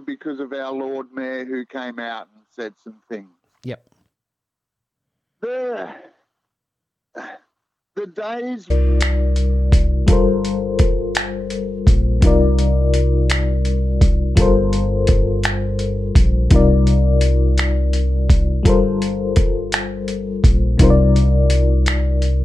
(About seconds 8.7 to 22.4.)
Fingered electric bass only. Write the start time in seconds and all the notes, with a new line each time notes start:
Already playing: C2
10.08 G1
11.87 A#1
12.23 C2
14.38 G1
16.16 A#1
16.52 C2
18.66 G1
20.44 A#1
20.80 C2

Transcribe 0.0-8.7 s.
because of our Lord Mayor who came out and said some things. Yep. the the days